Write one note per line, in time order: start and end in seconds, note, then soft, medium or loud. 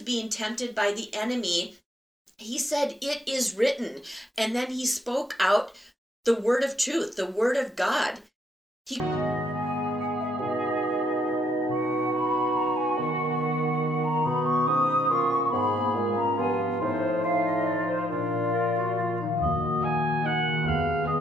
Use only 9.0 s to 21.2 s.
9.00 9.11 F#3 soft
9.00 9.53 D#4 soft
9.00 9.11 F#4 soft
9.00 9.11 A#4 soft
9.00 9.11 F#5 soft
9.10 10.42 G#2 soft
9.10 10.41 G#3 soft
9.10 10.36 B3 soft
9.10 11.65 G#4 soft
9.10 9.52 D#5 soft
9.32 9.74 B4 soft
9.54 10.83 D#4 soft
9.54 9.97 G#5 soft
9.76 10.18 B4 soft
9.99 11.26 G#3 soft
9.99 10.05 F#5 medium
10.19 10.61 B4 soft
10.19 10.26 E5 soft
10.40 13.00 B2 soft
10.40 11.67 B2 soft
10.40 12.93 D#4 soft
10.40 11.68 D#5 medium
10.63 11.04 B4 soft
10.84 12.11 D#4 soft
11.05 11.46 B4 soft
11.27 11.71 G#3 soft
11.47 11.89 B4 soft
11.68 12.99 B2 soft
11.68 14.21 F#4 soft
11.68 12.12 F#5 medium
11.90 12.32 B4 soft
12.13 13.81 D#4 soft
12.13 12.55 B5 medium
12.33 12.76 B4 soft
12.54 15.08 F#3 soft
12.54 12.77 A#5 medium
12.77 13.39 B4 soft
12.77 12.98 G#5 medium
12.97 14.27 D#3 soft
12.97 14.25 D#3 soft
12.97 14.22 B3 soft
12.97 14.02 F#5 medium
13.20 13.61 F#4 soft
13.40 14.45 B4 soft
13.62 14.02 F#4 soft
13.82 14.66 D#4 soft
14.03 15.54 F#4 soft
14.03 14.25 A#5 medium
14.24 15.54 B2 soft
14.24 14.65 B2 soft
14.24 14.68 B3 soft
14.24 15.06 D#4 soft
14.24 14.46 B5 medium
14.46 14.87 B4 soft
14.46 14.67 C#6 medium
14.67 15.09 G#2 soft
14.67 15.50 C#4 soft
14.67 15.54 D#4 soft
14.67 15.10 D#6 medium
14.88 15.30 B4 soft
15.08 15.51 A#2 soft
15.08 15.54 F#3 soft
15.08 15.34 F4 soft
15.08 15.51 C#6 medium
15.31 15.51 F#4 soft
15.31 15.73 B4 soft
15.50 15.96 G#2 soft
15.50 16.82 G#2 soft
15.50 15.75 B3 soft
15.50 16.20 G#4 soft
15.50 15.88 B5 medium
15.74 15.98 A#3 soft
15.74 16.15 B4 soft
15.95 16.37 A#2 soft
15.95 16.18 G#3 soft
15.95 17.23 F4 soft
16.15 16.40 C#4 soft
16.15 16.58 B4 soft
16.15 16.37 A#5 medium
16.37 16.79 G2 soft
16.37 17.66 F3 soft
16.37 16.79 B3 soft
16.37 16.79 F4 soft
16.37 16.59 G#5 medium
16.60 16.82 B4 soft
16.79 17.93 A2 soft
16.79 18.12 A2 soft
16.79 17.11 D#4 soft
16.79 17.20 F4 soft
16.79 17.21 C5 medium
17.03 17.44 D#5 soft
17.23 18.13 D#4 soft
17.23 18.09 F4 soft
17.23 18.54 F4 soft
17.23 17.45 F5 medium
17.45 17.66 D#5 medium
17.45 17.88 D#5 soft
17.66 18.97 F3 soft
17.66 17.88 D5 medium
17.87 18.09 C5 soft
17.87 18.13 D#5 soft
18.08 19.18 A#2 soft
18.08 19.44 A#2 soft
18.08 19.19 F4 soft
18.08 19.17 D5 soft
18.12 18.51 D4 soft
18.33 18.76 F5 soft
18.54 19.44 F4 soft
18.54 18.75 A#4 soft
18.77 19.01 F#4 soft
18.77 19.19 F5 soft
18.99 19.44 F3 soft
18.99 19.20 F4 soft
19.20 20.46 D#3 soft
19.20 19.30 D#4 soft
19.20 19.44 F5 soft
19.28 20.61 F#3 soft
19.32 20.63 F#4 soft
19.37 21.21 D#5 soft
19.42 19.75 D#2 soft
19.42 20.21 A#3 soft
19.42 20.21 F#4 soft
19.42 19.86 D#5 soft
19.82 20.14 D#4 soft
19.82 20.14 F#4 soft
19.82 20.15 A#4 soft
19.82 20.27 G#5 medium
20.24 20.65 A#3 soft
20.24 20.55 D#4 soft
20.24 20.65 F#4 soft
20.24 20.56 F#4 soft
20.24 20.56 A#4 soft
20.24 20.67 F#5 soft
20.48 21.21 D#3 soft
20.52 21.21 G#3 soft
20.57 21.21 F4 soft
20.61 21.21 B4 soft
20.66 20.98 D#2 soft
20.66 21.06 B3 soft
20.66 21.06 G#4 soft
20.66 21.07 F5 medium
21.06 21.21 B3 soft
21.06 21.21 F4 soft
21.06 21.21 G#4 soft
21.06 21.21 D#5 medium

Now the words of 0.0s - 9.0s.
being tempted by the enemy. He said, It is written. And then he spoke out the word of truth, the word of God. He